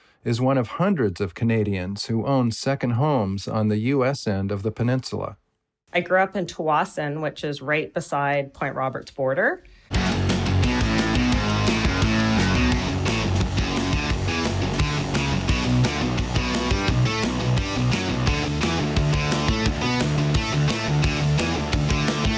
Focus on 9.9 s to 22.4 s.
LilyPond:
<<
  \new Staff \with { instrumentName = "Distorted electric guitar" } { \clef bass \time 4/4 \key fis \minor \tempo 4 = 173 fis,8 fis,8 fis,8 fis,8 b,8 a,4 b,8 | gis,4 a,8 fis,8 a,4 fis,8 b,8 | fis,8 fis,8 a,8 fis,8 fis,8 fis,4 d8 | fis,8 e8 fis,8 fis,8 d8 fis,8 cis8 fis,8 |
b,8 b,8 d8 b,8 b,8 b,4 g8 | b,8 a8 b,8 b,8 g8 b,8 fis8 b,8 | d8 d8 e8 d8 d8 d4 a8 | d8 b8 d8 d8 a8 d8 a8 d8 |
d8 d8 e8 d8 d8 d4 a8 | }
  \new Staff \with { instrumentName = "Overdriven electric guitar" } { \clef bass \time 4/4 \key fis \minor fis,8 fis,8 fis,8 fis,8 b,8 a,4 b,8 | gis,4 a,8 fis,8 a,4 fis,8 b,8 | r1 | r1 |
r1 | r1 | r1 | r1 |
r1 | }
  \new Staff \with { instrumentName = "Picked electric bass" } { \clef bass \time 4/4 \key fis \minor fis,,8 fis,,8 fis,,8 fis,,8 b,,8 a,,4 b,,8 | gis,,4 a,,8 fis,,8 a,,4 fis,,8 b,,8 | fis,,8 fis,,8 a,,8 fis,,8 fis,,8 fis,,4 d,8 | fis,,8 e,8 fis,,8 fis,,8 d,8 fis,,8 cis,8 fis,,8 |
b,,8 b,,8 d,8 b,,8 b,,8 b,,4 g,8 | b,,8 a,8 b,,8 b,,8 g,8 b,,8 fis,8 b,,8 | d,8 d,8 e,8 d,8 d,8 d,4 a,8 | d,8 b,8 d,8 d,8 a,8 d,8 a,8 d,8 |
d,8 d,8 e,8 d,8 d,8 d,4 a,8 | }
  \new DrumStaff \with { instrumentName = "Drums" } \drummode { \time 4/4 <bd cymr>16 sn16 cymr8 <cymr sn>8 cymr8 <bd cymr>8 <bd cymr sn>8 <cymr sn>8 <bd cymr>8 | <bd cymr>8 cymr8 <cymr sn>8 <bd cymr>8 <bd cymr>8 cymr8 sn8 tomfh8 | <hho bd>4 <hho sn>8. sn16 <hho bd>8 bd8 <hho sn>8 bd8 | <hho bd>4 <hho sn>8. sn16 <hho bd>4 <hho sn>4 |
<hho bd>4 <hho sn>4 <hho bd>8 bd8 <hho sn>8 bd8 | <hho bd>4 <hho sn>4 <hho bd>4 <hho sn>4 | <hho bd>4 <hho sn>4 <hho bd>8 bd8 <hho sn>8 bd8 | <hho bd>4 <hho sn>4 <hho bd>4 <hho sn>4 |
<hho bd>4 <hho sn>4 <hho bd>8 bd8 <hho sn>8 bd8 | }
>>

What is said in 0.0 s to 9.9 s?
is one of hundreds of Canadians who own second homes on the U.S. end of the peninsula. I grew up in Tsawwassen, which is right beside Point Roberts border.